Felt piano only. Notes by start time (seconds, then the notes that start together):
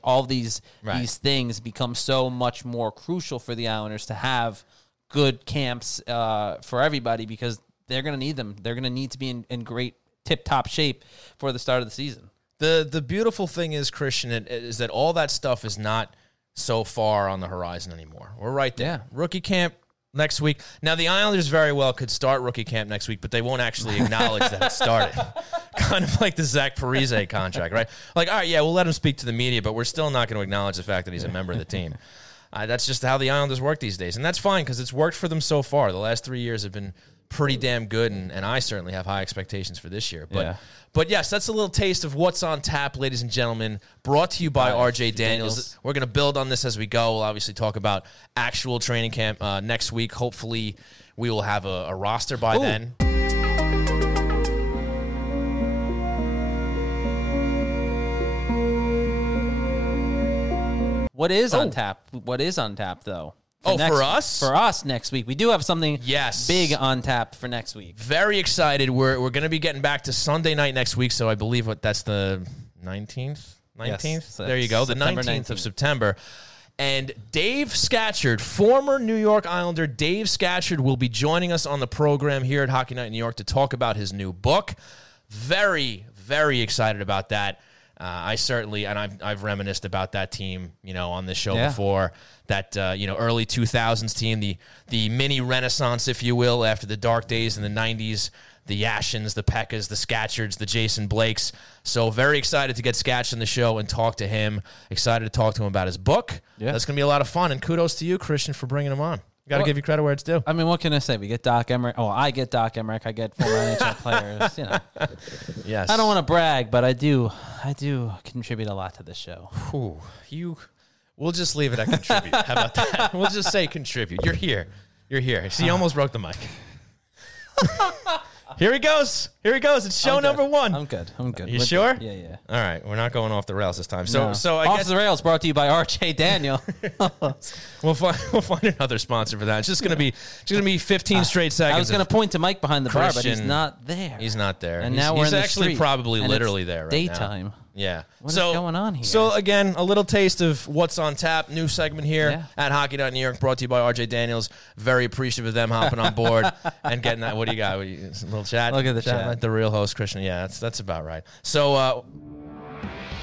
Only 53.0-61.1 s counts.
Already playing: C4 D#4 G4
53.00 G3
53.59 D#4
53.87 D#4
54.17 D#4
54.45 G4
54.74 A#3
55.32 C#4
55.61 A#3
55.89 F4
56.18 A#3
56.76 A#4
57.04 A#3
57.33 C#4
57.62 A#3
58.20 F4
58.49 A#3
58.78 A#4
59.06 A#3
59.35 A#3
59.93 C#4
60.22 A#3
60.51 F4
60.80 A#3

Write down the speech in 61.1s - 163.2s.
What is Oh. on tap? What is on tap though? Oh, next- for us? For us next week, we do have something Yes. big on tap for next week. Very excited. We're, we're going to be getting back to Sunday night next week. So I believe what that's the 19th? 19th? Yes, there you go. The September 19th, of September. And Dave Scatchard, former New York Islander Dave Scatchard, will be joining us on the program here at Hockey Night in New York to talk about his new book. Very, very excited about that. Uh, I certainly, and I've, I've reminisced about that team, you know, on this show Yeah. before. That uh, you know, early two thousands team, the the mini renaissance, if you will, after the dark days in the nineties. The Yashins, the Pekkas, the Scatchards, the Jason Blakes. So very excited to get Scatch on the show and talk to him. Excited to talk to him about his book. Yeah. That's going to be a lot of fun. And kudos to you, Christian, for bringing him on. Got to Well- give you credit where it's due. I mean, what can I say? We get Doc Emrick. Oh, I get Doc Emrick. I get former NHL players. You know, yes. I don't want to brag, but I do. I do contribute a lot to this show. Ooh, you. We'll just leave it at contribute. How about that? We'll just say contribute. You're here. You're here. See, you almost broke the mic. here he goes. Here he goes. It's show I'm good. number one. I'm good. I'm good. You We're sure? good. Yeah, yeah. All right, we're not going off the rails this time. So, No. so I off guess the rails brought to you by RJ Daniel. we'll find we'll find another sponsor for that. It's just gonna be it's gonna be 15 ah, straight seconds. I was going to of- point to Mike behind the bar, but he's Christian- not there. He's not there. And He's- now we're he's in the actually street, probably and literally it's there. Right now. daytime. Yeah. What is so, going on here? So again, a little taste of what's on tap. New segment here Yeah. at Hockey New York, brought to you by RJ Daniels. Very appreciative of them hopping on board and getting that. What do you got? What do you, a little chat. Look at the chat. Like the real host, Christian. Yeah, that's that's about right. So uh,